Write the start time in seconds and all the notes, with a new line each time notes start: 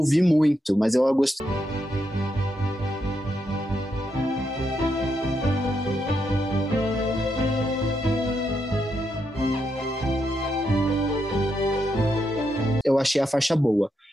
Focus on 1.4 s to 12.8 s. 1.46 G1 G2 D4 G4 B4
1.67 G1 G2 D4 G4 B4
1.88 G1 G2 D4 B4
1.92 G4
2.11 G1 G2 D4 G4 B4
2.34 G1 G2 D4 G4 B4
2.57 G1 G2 D4 G4 B4
2.80 G1 G2 D4 G4 B4
3.02 G1 G2 D4 G4 B4
3.25 G1 G2 D4 G4 B4
3.46 G1 G2 D4 G4 B4
3.69 G1 G2 D4 G4 B4
3.92 G1 G2 D4 G4 B4
4.13 C2 C3 C4 E4 E5 G5
4.36 C2 C3 C5
4.58 C2 C3 G4
4.77 C2 C3 E4
5.00 C2 C3 C5
5.21 C2 C3 G4
5.43 G1 G2 B3 D4 B4
5.65 G1 G2 B4
5.86 G1 G2 C4 G4
6.07 G1 G2 D4
6.29 G1 G2 B4
6.50 G1 G2 G4
6.70 A1 A2 A3 C4 C5 E5
6.94 A1 A2 A4
7.13 A1 A2 E4
7.36 A1 A2 C4
7.59 A1 A2 A4
7.81 A1 A2 E4
8.03 G#1 G#2 B3 E4 E5
8.25 G#1 G#2 B4
8.48 G#1 G#2 G#4
8.70 G#1 G#2 G#4
8.92 G#1 G#2 E4
9.14 G#1 G#2 D4
9.36 C2 C3 C4 G4 E5 C6
9.57 C5 G5
9.79 G4 E5 C6
10.01 C2 C3 E4 C5 G5
10.23 G4 E5 C6
10.44 C5 G5
10.66 G1 G2 D4 G4 D5 B5
10.89 B4 G5
11.09 G4 A4 D5 B5
11.31 G1 G2 G4 B4 G5
11.52 G4 D5 B5
11.74 B4 G5
11.95 A1 A2 E4 C5 A5
12.16 A4 E5
12.37 D4 E4 C5 A5
12.59 A1 A2 C4 A4 E5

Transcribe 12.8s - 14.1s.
eu achei a faixa boa.